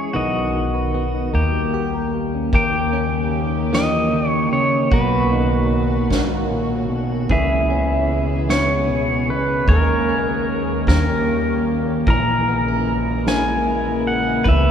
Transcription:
0.00 0.10 E2 medium
0.00 0.14 E3 medium
0.00 0.23 G#3 soft
0.00 0.23 C#4 soft
0.00 0.11 G#4 medium
0.00 0.14 G#4 medium
0.00 0.23 G#4 medium
0.00 0.11 C#5 medium
0.13 1.31 B1 medium
0.13 1.28 B2 medium
0.13 1.42 D#3 medium
0.13 1.34 F#4 medium
0.13 0.73 B4 medium
0.13 1.70 D#5 medium
0.33 1.33 F#3 medium
0.54 0.93 F#4 soft
0.74 1.29 B4 medium
0.94 1.33 B3 soft
0.94 1.29 F#4 medium
1.14 1.29 D#4 soft
1.33 2.51 D#2 medium
1.33 2.48 D#3 medium
1.33 2.52 A#3 medium
1.33 2.10 G4 medium
1.33 1.93 A#4 medium
1.53 2.48 G3 medium
1.74 2.61 G4 medium
1.74 2.13 G4 medium
1.94 2.49 A#4 medium
2.14 2.49 G4 soft
2.35 2.49 C#4 medium
2.53 4.88 D#2 medium
2.53 4.90 C#3 medium
2.53 3.73 D#3 medium
2.53 4.89 G3 medium
2.53 3.72 A#3 medium
2.53 7.25 C#4 medium
2.53 4.89 D#4 medium
2.53 4.90 G4 medium
2.53 5.00 G4 medium
2.53 4.88 A#4 medium
2.53 3.77 G5 loud
2.53 kick medium
2.53 ride medium
2.93 5.00 C#4 medium
2.93 ride medium
3.33 ride soft
3.73 4.12 E3 medium
3.73 4.91 A#3 medium
3.73 4.29 D#5 medium
3.73 snare medium
3.73 ride medium
4.12 4.52 D#3 medium
4.12 ride soft
4.29 4.49 C#5 medium
4.52 4.92 C#3 medium
4.52 4.93 C#5 medium
4.52 ride medium
4.92 7.26 B1 medium
4.92 6.10 B2 medium
4.92 7.28 D#3 medium
4.92 7.28 F#3 medium
4.92 6.10 A#3 medium
4.92 7.37 F#4 medium
4.92 7.25 F#4 medium
4.92 7.29 F#4 medium
4.92 6.08 B4 medium
4.92 kick medium
5.31 7.38 D#4 medium
5.31 ride medium
5.71 ride medium
6.11 6.49 G#2 medium
6.11 7.38 A#3 medium
6.11 kick medium
6.11 snare medium
6.11 ride medium
6.50 6.89 A#2 medium
6.50 ride soft
6.89 7.29 B2 medium
6.89 ride medium
7.29 9.64 C#2 medium
7.29 9.27 C#3 medium
7.29 9.66 C#3 medium
7.29 9.68 E3 medium
7.29 9.66 E3 medium
7.29 9.63 G#3 medium
7.29 10.85 G#3 medium
7.29 9.66 B3 medium
7.29 9.66 E4 medium
7.29 9.64 E4 medium
7.29 9.75 G#4 medium
7.29 9.65 B4 medium
7.29 8.50 E5 loud
7.29 kick medium
7.29 ride medium
7.70 10.09 C#4 medium
7.70 ride medium
8.09 ride medium
8.49 9.68 B3 medium
8.49 9.31 C#5 medium
8.49 snare medium
8.49 ride medium
8.88 9.28 B2 medium
8.88 ride soft
9.28 9.68 C#3 medium
9.28 9.70 B4 medium
9.28 ride medium
9.67 10.85 D#2 medium
9.67 10.83 D#3 medium
9.67 12.06 D#3 medium
9.67 10.83 G#3 medium
9.67 10.88 A#3 medium
9.67 14.43 A#3 medium
9.67 10.89 C#4 medium
9.67 12.06 C#4 medium
9.67 10.89 D#4 medium
9.67 10.87 G#4 medium
9.67 10.89 G#4 medium
9.67 10.84 A#4 medium
9.67 10.84 C#5 medium
9.67 kick medium
9.67 ride medium
10.07 12.48 C#4 medium
10.07 ride medium
10.47 ride soft
10.87 12.05 D#2 medium
10.87 12.03 D#3 medium
10.87 12.03 G3 medium
10.87 12.07 G3 medium
10.87 12.16 A#3 medium
10.87 13.27 C#4 medium
10.87 12.04 G4 medium
10.87 12.08 G4 medium
10.87 11.64 A#4 medium
10.87 12.04 A#4 medium
10.87 kick medium
10.87 snare medium
10.87 ride medium
11.27 ride soft
11.67 ride medium
12.07 14.41 A#1 medium
12.07 14.41 A#2 medium
12.07 14.71 C#3 medium
12.07 14.71 E3 medium
12.07 14.45 E3 medium
12.07 14.71 G#3 medium
12.07 14.71 E4 medium
12.07 13.28 G#4 medium
12.07 14.53 A#4 medium
12.07 13.24 A#5 medium
12.07 kick medium
12.07 ride medium
12.47 12.68 B3 medium
12.47 ride medium
12.68 14.54 C#4 soft
12.87 ride medium
13.26 14.54 A#3 medium
13.26 14.50 C#4 medium
13.26 13.66 E4 medium
13.26 14.46 G#4 medium
13.26 14.03 G#5 medium
13.26 snare medium
13.26 ride medium
13.66 14.41 E4 medium
13.66 ride soft
14.06 14.47 F#5 medium
14.06 ride medium
14.44 14.71 C#2 medium
14.44 14.71 C#3 medium
14.44 14.71 E3 medium
14.44 14.71 B3 medium
14.44 14.71 B4 loud
14.44 14.71 B4 medium
14.44 kick medium
14.44 ride medium
14.49 14.71 E5 medium

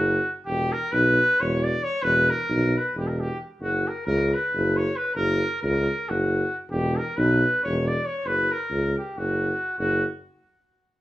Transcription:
0.00 0.18 F#1 loud
0.00 0.31 F#4 medium
0.45 0.72 E1 medium
0.45 0.74 G4 loud
0.72 0.93 A#4 loud
0.92 1.19 B1 loud
0.92 1.42 B4 loud
1.40 1.74 E1 loud
1.40 1.65 C#5 loud
1.63 1.85 D5 loud
1.83 2.04 C#5 loud
2.02 2.29 E1 loud
2.02 2.31 B4 loud
2.30 2.79 A#4 loud
2.49 2.75 B1 loud
2.77 2.97 B4 medium
2.96 3.30 E1 medium
2.96 3.09 G4 medium
3.07 3.21 A#4 medium
3.20 3.38 G4 loud
3.60 3.86 F#1 medium
3.60 3.89 F#4 medium
3.88 4.06 A#4 medium
4.06 4.32 C#2 loud
4.06 4.35 A#4 loud
4.34 4.78 B4 medium
4.54 4.88 F#1 loud
4.77 4.98 C#5 medium
4.96 5.15 B4 medium
5.15 5.41 F#1 loud
5.15 5.59 A#4 loud
5.62 5.88 C#2 loud
5.62 6.10 A#4 loud
6.09 6.43 F#1 loud
6.09 6.56 F#4 medium
6.71 6.96 E1 loud
6.71 6.99 G4 loud
6.97 7.18 A#4 loud
7.17 7.43 B1 loud
7.17 7.63 B4 loud
7.64 7.98 E1 loud
7.64 7.89 C#5 loud
7.87 8.07 D5 loud
8.05 8.28 C#5 medium
8.24 8.50 F#1 medium
8.24 8.53 B4 loud
8.52 8.97 A#4 loud
8.71 8.96 C#2 loud
8.98 9.19 G4 medium
9.17 9.51 F#1 medium
9.17 9.78 F#4 medium
9.78 10.03 F#1 loud
9.78 10.04 F#4 medium

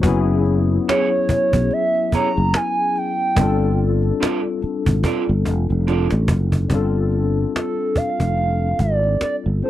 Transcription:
0.01 0.77 F#1 loud
0.01 3.32 F#3 medium
0.01 3.33 B3 medium
0.01 3.34 C#4 medium
0.01 cajon bass loud
0.07 3.35 E4 medium
0.07 3.35 G#4 medium
0.45 cajon slap soft
0.89 1.07 B3 medium
0.89 1.07 E4 medium
0.89 1.07 G#4 medium
0.89 1.75 C#5 medium
0.89 1.08 C#5 loud
0.89 cajon slap medium
1.29 muted fretless electric bass stroke soft
1.29 cajon bass medium
1.53 1.69 B1 medium
1.53 cajon bass medium
1.71 2.13 E5 loud
1.71 cajon slap soft
1.97 cajon slap soft
2.12 2.28 B3 medium
2.12 2.28 E4 medium
2.12 2.28 G#4 medium
2.12 2.29 C#5 medium
2.12 2.58 A#5 medium
2.12 muted fretless electric bass stroke soft
2.12 cajon bass medium
2.37 2.52 F#1 medium
2.37 cajon slap soft
2.54 2.99 G#5 medium
2.54 cajon slap medium
2.96 3.80 G5 loud
2.96 cajon slap soft
3.21 cajon slap soft
3.35 4.11 G1 loud
3.35 6.65 G3 medium
3.35 6.66 C4 medium
3.35 6.67 D4 medium
3.35 cajon bass loud
3.41 6.68 F4 medium
3.41 6.69 A4 medium
3.79 cajon slap soft
4.03 cajon slap soft
4.21 4.40 C4 medium
4.21 4.40 F4 medium
4.21 4.40 A4 medium
4.21 4.41 D5 medium
4.21 cajon slap loud
4.62 muted fretless electric bass stroke soft
4.62 cajon slap soft
4.86 5.02 G#1 medium
4.86 cajon bass medium
5.04 5.23 C4 medium
5.04 5.23 F4 medium
5.04 5.24 A4 medium
5.04 5.24 D5 medium
5.04 cajon bass loud
5.29 5.46 G1 medium
5.29 cajon slap soft
5.45 5.67 F1 medium
5.45 cajon bass medium
5.70 6.07 F1 medium
5.70 cajon slap soft
5.87 6.06 C4 medium
5.87 6.07 F4 medium
5.87 6.07 A4 medium
5.87 6.07 D5 medium
5.87 cajon slap soft
6.10 6.27 A1 medium
6.10 cajon slap medium
6.28 6.66 F#1 medium
6.28 cajon bass loud
6.52 cajon bass medium
6.68 7.44 G1 medium
6.68 9.57 G3 medium
6.68 9.58 C4 medium
6.68 9.59 D4 medium
6.68 cajon bass loud
6.74 9.60 F4 medium
6.74 9.60 A4 medium
7.12 cajon slap soft
7.55 7.98 A4 medium
7.55 cajon slap medium
7.96 8.82 F5 loud
7.96 muted fretless electric bass stroke soft
7.96 cajon bass medium
8.20 8.72 F1 medium
8.20 cajon bass medium
8.38 cajon slap soft
8.79 9.16 G#1 medium
8.79 9.21 D5 medium
8.79 cajon bass medium
9.04 cajon slap soft
9.21 9.36 D5 medium
9.21 muted fretless electric bass stroke soft
9.21 cajon slap medium
9.46 9.61 G1 medium
9.62 9.69 G3 soft
9.62 9.69 C4 soft
9.62 9.69 D4 soft
9.62 9.69 F4 soft
9.62 9.69 A4 soft
9.62 9.69 C5 medium
9.62 cajon slap soft

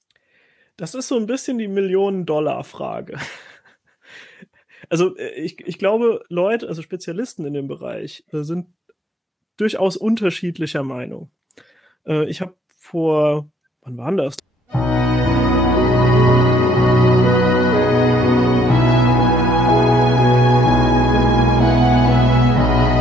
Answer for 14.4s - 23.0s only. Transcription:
14.73 18.67 B1 soft
14.73 16.72 B1 soft
14.73 18.68 B2 soft
14.73 15.73 B3 soft
14.73 15.28 D#4 soft
14.73 15.73 D#5 soft
14.73 15.74 F#5 soft
15.25 16.07 F#2 soft
15.25 15.79 E4 soft
15.75 16.76 G#3 soft
15.75 16.57 D#4 soft
15.75 16.74 F#4 medium
15.75 18.67 D#5 soft
15.75 16.74 B5 soft
16.26 17.05 F#2 soft
16.75 18.68 B1 soft
16.75 17.74 F#3 soft
16.75 17.25 F#4 soft
16.75 17.72 B5 soft
17.24 18.04 B3 soft
17.24 17.75 B4 soft
17.72 18.69 B3 soft
17.72 18.52 D#4 soft
17.72 18.24 G#4 medium
17.72 18.72 F#5 soft
18.22 18.71 F#2 soft
18.22 18.71 F#4 soft
18.69 20.62 B1 soft
18.69 22.56 B1 soft
18.69 22.56 B2 soft
18.69 20.63 B3 soft
18.69 19.72 E4 soft
18.69 19.19 E5 soft
18.69 20.65 G#5 soft
19.19 19.98 B2 soft
19.19 21.58 G#5 soft
19.68 20.47 E4 soft
19.68 20.18 G#4 medium
20.17 20.95 B2 soft
20.17 20.69 F#4 soft
20.65 22.55 B1 soft
20.65 21.15 G#3 soft
20.65 22.11 E4 soft
20.65 22.55 G#5 soft
21.14 21.90 G#3 soft
21.14 21.63 A#3 soft
21.60 22.60 B3 soft
21.60 22.39 E4 soft
21.60 22.10 F#5 soft
22.08 22.58 B2 soft
22.08 22.59 E5 soft
22.57 23.01 B1 soft
22.57 23.01 B2 soft
22.57 23.01 G#3 soft
22.57 23.01 D#5 soft
22.57 23.01 B5 soft
22.61 23.01 B3 soft

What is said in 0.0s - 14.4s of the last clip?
Das ist so ein bisschen die Millionen-Dollar-Frage. Also äh, ich, ich glaube, Leute, also Spezialisten in dem Bereich, äh, sind durchaus unterschiedlicher Meinung. Äh, ich habe vor, wann war das?